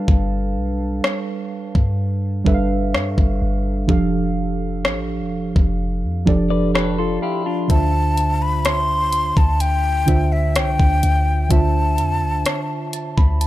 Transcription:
Already playing: synth keys G3 D4 A4 B4 F5 A5
0.08 808-style bass G1, kick
0.56 808-style bass B1
1.04 cross-stick
1.75 808-style bass G2, kick
2.44 808-style bass G1, synth keys G3 D4 A4 B4 E5, kick
2.54 synth keys F5
2.94 808-style bass G2, cross-stick
3.18 808-style bass G1, kick
3.42 808-style bass G1
3.87 808-style bass F1, synth keys F3 D4 G4 A4 F5, kick
4.85 808-style bass A1, cross-stick
5.20 808-style bass F1
5.56 808-style bass F1, kick
6.04 808-style bass F2
6.25 808-style bass F1, synth keys F3 D4 G4 A4 D5, kick
6.50 clean electric guitar B4 D5
6.75 clean electric guitar G4 B4, synth keys A5, cross-stick
6.98 clean electric guitar F4 A4, synth keys C6
7.22 clean electric guitar E4 G4, synth keys F5 B5
7.46 clean electric guitar D4 F4, synth keys A5
7.68 808-style bass D2, synth keys D3 D4 F4 C5 E5, flute A5, kick, closed hi-hat
8.17 closed hi-hat
8.42 flute B5
8.65 flute C6, cross-stick, closed hi-hat
9.13 closed hi-hat
9.37 808-style bass D2, flute A5, kick
9.60 flute G5, closed hi-hat
10.06 808-style bass D2, synth keys D3 D4 F4 C5 E5, kick, closed hi-hat
10.32 flute E5
10.56 808-style bass C2, flute G5, cross-stick, closed hi-hat
10.80 808-style bass D2, kick
11.03 808-style bass D2, closed hi-hat
11.49 808-style bass D2, synth keys D3 D4 F4 C5 E5, flute A5, kick, closed hi-hat
11.98 808-style bass F2, closed hi-hat
12.22 808-style bass D2
12.46 cross-stick, closed hi-hat
12.93 synth keys A5, closed hi-hat
13.17 808-style bass D2, synth keys B5, kick
13.41 synth keys A5, closed hi-hat

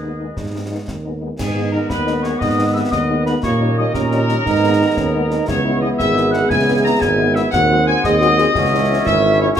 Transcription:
Already playing: tuba D#2, trumpet section G#4, woodwind section B4 D#5
0.02 french horn section G#3 B3 D#4
0.20 french horn section G#3 B3 D#4
0.37 tuba G#2, concert bass drum, snare
0.54 french horn section G#3 B3 D#4
0.71 french horn section G#3 B3 D#4
0.88 tuba D#2, concert bass drum, snare
1.05 french horn section G#3 B3 D#4
1.22 french horn section G#3 B3 D#4
1.38 tuba G#2, trombone section D#3 B3, euphonium D#4, trumpet section G#4, woodwind section B4 D#5, piccolo G#5, concert bass drum, snare, crash
1.56 french horn section G#3 B3 D#4
1.71 french horn section G#3 B3 D#4, trumpet section A#4, piccolo A#5
1.89 tuba D#2, euphonium B3, trumpet section B4, piccolo B5, concert bass drum, snare
2.07 french horn section G#3 B3 D#4, snare
2.22 french horn section G#3 B3 D#4, trumpet section C#5, piccolo C#6, snare
2.39 tuba G#2, trumpet section D#5, piccolo D#6, concert bass drum, snare
2.58 french horn section G#3 B3 D#4
2.73 french horn section G#3 B3 D#4, trumpet section E5, piccolo E6
2.91 tuba D#2, trumpet section D#5, piccolo D#6, concert bass drum, snare
3.10 french horn section G#3 B3 D#4
3.25 french horn section G#3 B3 D#4, trumpet section B4, piccolo B5, snare
3.43 tuba A#2, trombone section D#3 C#4, euphonium A#3, woodwind section G4 D#5, trumpet section C#5, piccolo C#6, concert bass drum, snare
3.61 french horn section G3 C#4 D#4
3.78 french horn section G3 C#4 D#4, trumpet section D#5, piccolo D#6
3.94 tuba A#2, euphonium C#4, trumpet section A#4, piccolo A#5, concert bass drum, snare
4.12 french horn section G3 C#4 D#4, snare
4.29 french horn section G3 C#4 D#4, snare
4.46 tuba G#2, trombone section B3, euphonium D#4, woodwind section G#4, concert bass drum, snare
4.64 french horn section G#3 B3 D#4
4.81 french horn section G#3 B3 D#4
4.97 tuba D#2, euphonium C#4, concert bass drum, snare
5.14 french horn section G#3 B3 D#4, euphonium B3
5.30 french horn section G#3 B3 D#4, euphonium D#4, snare
5.47 tuba C#2, trombone section E3 B3, euphonium E4, woodwind section G#4 E5, trumpet section C#5, piccolo C#6, concert bass drum, snare, crash
5.64 french horn section G#3 B3 E4
5.81 french horn section G#3 B3 E4, trumpet section D#5, piccolo D#6
5.98 tuba G#1, euphonium G#4, trumpet section E5, piccolo E6, concert bass drum, snare
6.15 french horn section G#3 B3 E4, snare
6.31 french horn section G#3 B3 E4, trumpet section F#5, piccolo F#6, snare
6.49 tuba C#2, trumpet section G#5, piccolo G#6, concert bass drum, snare
6.67 french horn section G#3 B3 E4
6.84 french horn section G#3 B3 E4, trumpet section A#5, piccolo A#6
7.01 tuba G#1, trumpet section G#5, piccolo G#6, concert bass drum, snare
7.19 french horn section G#3 B3 E4
7.35 french horn section G#3 B3 E4, trumpet section E5, piccolo E6, snare
7.51 tuba D#2, trombone section F#3 C4, euphonium F#4, woodwind section G#4 F#5, trumpet section F#5, piccolo F#6, concert bass drum, snare
7.71 french horn section G#3 C4 F#4
7.87 french horn section G#3 C4 F#4, trumpet section G#5, piccolo G#6
8.03 tuba D#2, euphonium G#4, trumpet section D#5, piccolo D#6, concert bass drum, snare
8.20 french horn section G#3 C4 F#4, euphonium F#4, snare
8.38 french horn section G#3 C4 F#4, euphonium G#4, snare
8.54 tuba C#2, trombone section E3 C#4, euphonium F#4, woodwind section E5, concert bass drum, snare
8.73 french horn section G#3 C#4 E4
8.90 french horn section G#3 C#4 E4
9.06 tuba G#1, euphonium E4, trumpet section E5, piccolo E6, concert bass drum, snare
9.24 french horn section G#3 C#4 E4
9.40 french horn section G#3 C#4 E4, trumpet section C#5, piccolo C#6
9.56 trombone section A3, euphonium F#4, woodwind section A4 C#5, trumpet section C#5

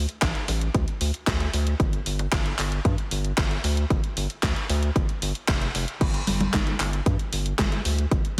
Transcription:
0.09 closed hi-hat
0.22 analog synth bass A1, kick, snare, clap, closed hi-hat
0.35 closed hi-hat
0.48 analog synth bass A1, open hi-hat, high conga
0.61 closed hi-hat
0.75 analog synth bass D2, kick, closed hi-hat
0.88 closed hi-hat
1.01 analog synth bass D2, open hi-hat
1.14 closed hi-hat
1.27 analog synth bass D2, kick, snare, clap, closed hi-hat
1.40 closed hi-hat, high conga
1.53 analog synth bass D2, open hi-hat, high conga
1.67 closed hi-hat
1.80 analog synth bass G1, kick, closed hi-hat
1.93 closed hi-hat
2.06 analog synth bass G1, open hi-hat
2.19 closed hi-hat, high conga
2.32 analog synth bass G1, kick, snare, clap, closed hi-hat
2.46 closed hi-hat
2.59 analog synth bass G1, clap, open hi-hat, high conga
2.72 closed hi-hat
2.85 analog synth bass G2, kick, closed hi-hat
2.98 closed hi-hat
3.11 analog synth bass G1, open hi-hat
3.25 closed hi-hat
3.38 analog synth bass G1, kick, snare, clap, closed hi-hat
3.51 closed hi-hat
3.64 analog synth bass D2, open hi-hat, high conga
3.77 closed hi-hat
3.90 analog synth bass G1, kick, closed hi-hat
4.04 closed hi-hat
4.17 analog synth bass G1, open hi-hat
4.30 closed hi-hat
4.43 analog synth bass D2, kick, snare, clap, closed hi-hat
4.56 closed hi-hat
4.70 analog synth bass D2, open hi-hat, high conga
4.83 closed hi-hat
4.96 analog synth bass G1, kick, closed hi-hat
5.09 closed hi-hat
5.22 analog synth bass G1, open hi-hat
5.35 closed hi-hat
5.48 analog synth bass F1, kick, snare, clap, closed hi-hat
5.62 closed hi-hat, high conga
5.75 analog synth bass F1, open hi-hat, high conga
5.88 closed hi-hat
6.01 analog synth bass G1, kick, closed hi-hat, crash
6.14 closed hi-hat
6.27 analog synth bass G1, open hi-hat, high conga
6.41 closed hi-hat, high conga
6.54 analog synth bass G1, kick, snare, clap, closed hi-hat
6.67 closed hi-hat
6.80 analog synth bass G1, clap, open hi-hat
6.93 closed hi-hat
7.06 analog synth bass G2, kick, closed hi-hat
7.19 closed hi-hat
7.33 analog synth bass G1, open hi-hat
7.46 closed hi-hat
7.59 analog synth bass G1, kick, snare, clap, closed hi-hat
7.72 closed hi-hat
7.85 analog synth bass D2, open hi-hat
7.99 closed hi-hat
8.11 analog synth bass G1, kick, closed hi-hat
8.25 closed hi-hat

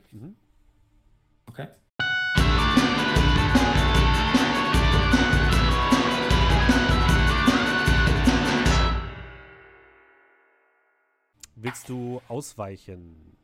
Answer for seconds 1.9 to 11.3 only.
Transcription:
2.00 lead electric guitar F#5
2.36 overdriven electric guitar D3 A3 D4, kick, crash, shaker
2.40 lead electric guitar E5
2.55 overdriven electric guitar D3 A3 D4, lead electric guitar D5, shaker
2.70 shaker
2.76 overdriven electric guitar D3 A3 D4, snare, crash, shaker
2.97 overdriven electric guitar D3 A3 D4, lead electric guitar B4, shaker
3.08 shaker
3.16 overdriven electric guitar D3 A3 D4, kick, crash, shaker
3.28 shaker
3.35 overdriven electric guitar D3 A3 D4, lead electric guitar A4, kick, shaker
3.49 shaker
3.55 overdriven electric guitar D3 A3 D4, lead electric guitar G#4, snare, crash, shaker
3.75 overdriven electric guitar D3 A3 D4, lead electric guitar A4, kick, shaker
3.87 shaker
3.94 overdriven electric guitar D3 A3 D4, kick, crash, shaker
4.14 overdriven electric guitar D3 A3 D4, shaker
4.27 shaker
4.34 overdriven electric guitar D3 A3 D4, snare, crash, shaker
4.52 overdriven electric guitar D3 A3, lead electric guitar C#5, shaker
4.57 overdriven electric guitar D4
4.64 shaker
4.72 overdriven electric guitar D3 A3 D4, lead electric guitar D5, kick, crash, shaker
4.92 overdriven electric guitar D3 A3 D4, kick, shaker
5.02 shaker
5.12 overdriven electric guitar D3 A3, lead electric guitar F#5, snare, crash, shaker
5.16 overdriven electric guitar D4
5.33 overdriven electric guitar D3 A3 D4, kick, shaker
5.44 shaker
5.50 overdriven electric guitar E2 B2, lead electric guitar E5, kick, crash, shaker
5.54 overdriven electric guitar E3
5.69 overdriven electric guitar E2 B2, lead electric guitar C#5, shaker
5.74 overdriven electric guitar E3
5.81 shaker
5.91 overdriven electric guitar E2 B2 E3, snare, crash, shaker
6.08 overdriven electric guitar E2, lead electric guitar B4, shaker
6.12 overdriven electric guitar B2 E3
6.22 shaker
6.30 overdriven electric guitar E2 B2 E3, kick, crash, shaker
6.40 shaker
6.49 overdriven electric guitar E2 B2 E3, lead electric guitar G#4, kick, shaker
6.59 lead electric guitar G#5, shaker
6.69 overdriven electric guitar E2 B2 E3, lead electric guitar F#5, snare, crash, shaker
6.89 overdriven electric guitar E2 B2 E3, lead electric guitar E5, kick, shaker
7.01 shaker
7.07 overdriven electric guitar D3 A3 D4, lead electric guitar F#5, kick, crash, shaker
7.18 shaker
7.27 overdriven electric guitar D3 A3 D4, lead electric guitar D5, shaker
7.37 shaker
7.47 overdriven electric guitar D3 A3 D4, lead electric guitar F#5, snare, crash, shaker
7.57 shaker
7.66 overdriven electric guitar D3 A3 D4, shaker
7.78 shaker
7.86 overdriven electric guitar D3 A3 D4, kick, crash, shaker
8.06 overdriven electric guitar D3 A3 D4, kick, shaker
8.16 shaker
8.25 overdriven electric guitar D3 A3 D4, snare, crash, shaker
8.45 overdriven electric guitar D3 A3 D4, snare, shaker
8.57 shaker
8.65 overdriven electric guitar E2 B2 E3, kick, crash, shaker
8.71 lead electric guitar E5

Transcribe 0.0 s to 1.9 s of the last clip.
Mhm. Okay.